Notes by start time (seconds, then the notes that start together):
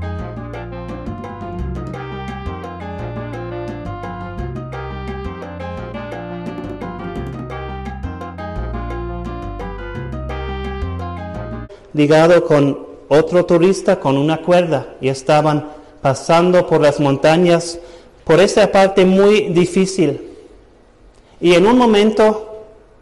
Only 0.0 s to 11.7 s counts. Already playing: F2
0.02 G#3 D#4 G#4 G#5, high conga, low agogo, claves
0.19 A#1 F3, cowbell, high conga, low timbale
0.36 G#3 D4 D5 D6, high conga, low agogo
0.53 F3 D4 F4 F5, cowbell, high conga, low agogo, claves
0.71 F3 C4, high conga
0.88 D4 D5 D6, cowbell, high conga, high timbale, low agogo
1.06 G1 F4, cowbell, high conga, high timbale
1.18 high conga
1.24 B3 B4 B5, cowbell, low agogo, claves
1.29 high conga
1.41 F3 F4 F5 F6, low conga, low timbale
1.52 low conga
1.58 C2, cowbell, low timbale, low agogo
1.64 low conga
1.75 D#4 D#5 D#6, cowbell, low conga, low timbale
1.87 low conga
1.93 D#3 G4, cowbell, high conga, low agogo, claves
2.11 G3 G4 G5, high conga
2.28 cowbell, high conga, low timbale, low agogo, claves
2.46 F2 D#3 C4 C5 C6, cowbell
2.63 F4, cowbell, high conga, low agogo
2.80 G#3 D4 G#4 G#5, high conga, low agogo, claves
2.98 A#1 F3, cowbell, high conga, low timbale
3.15 G#3 D4 D5 D6, high conga, low agogo
3.33 F3 C4 F4 F5, cowbell, high conga, low agogo, claves
3.50 F3 D4, high conga
3.68 D4 D5 D6, cowbell, high conga, low timbale, low agogo
3.85 G1 F4, cowbell, high conga
4.03 B3 B4 B5, cowbell, high conga, low conga, low agogo, claves
4.20 F3 F4 F5 F6, high conga, low conga
4.38 C2, cowbell, high conga, low timbale, low agogo
4.55 D#4 D#5 D#6, cowbell, high conga
4.72 D#3 G4, cowbell, high conga, low agogo, claves
4.90 G3 G4 G5, high conga
5.08 cowbell, high conga, low timbale, low agogo, claves
5.25 F2 D#3 C4 C5 C6, cowbell
5.42 D4, cowbell, high conga, low agogo
5.59 G#3 C4 G#4 G#5, high conga, low agogo, claves
5.76 A#1 F3, cowbell, high conga, low timbale
5.94 G#3 D4 D5 D6, high conga, low agogo
6.11 F3 F4 F5, cowbell, high conga, low agogo, claves
6.29 F3, high conga
6.46 D4 D5 D6, cowbell, high bongo, high conga, low timbale, low agogo
6.58 high bongo
6.64 G1, cowbell, high conga, high timbale
6.70 high bongo
6.81 B3 F4 B4 B5, cowbell, low bongo, high conga, low conga, low timbale, low agogo, claves
6.99 F3 F4 G4 F5 F6, high conga, low conga, low timbale
7.04 low bongo
7.16 C2, cowbell, low bongo, high conga, low timbale, low agogo
7.27 low bongo
7.33 D#4 D#5 D#6, cowbell, high conga, low timbale
7.39 low bongo
7.50 D#3 G4, cowbell, high conga, low agogo, claves
7.68 G3 G4 G5, high conga
7.85 cowbell, high conga, low timbale, low agogo, claves
8.03 F2 D#3 C4 C5 C6, cowbell
8.20 F4, cowbell, high conga, low agogo
8.38 G#3 D#4 G#4 G#5, high conga, low agogo, claves
8.55 A#1 F3, cowbell, high conga, low timbale
8.73 G#3 D4 F4 D5 D6, high conga, low agogo
8.90 F3 F4 F5, cowbell, high conga, low agogo, claves
9.07 F3, high conga
9.25 D4 F4 D5 D6, cowbell, high conga, low timbale, low agogo
9.42 G1, cowbell
9.59 B3 G4 B4 B5, cowbell, high conga, low conga, low agogo, claves
9.78 F3 F4 B4 F5 F6, high conga
9.95 C2, cowbell, high conga, low timbale, low agogo
10.12 D#4 D#5 D#6, cowbell, high conga
10.29 D#3 G4, cowbell, high conga, low agogo, claves
10.47 G3 G4 G5, high conga
10.64 cowbell, high conga, low timbale, low agogo, claves
10.82 F2 D#3 C4 C5 C6, cowbell
10.99 F4, cowbell, high conga, low agogo
11.17 G#3 D#4 G#4 G#5, high conga, low agogo, claves
11.34 A#1 F3, cowbell, high conga, low timbale
11.51 G#3 D4 D5 D6, high conga, low agogo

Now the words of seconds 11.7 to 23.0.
ligado con otro turista con una cuerda y estaban pasando por las montañas, por esa parte muy difícil. Y en un momento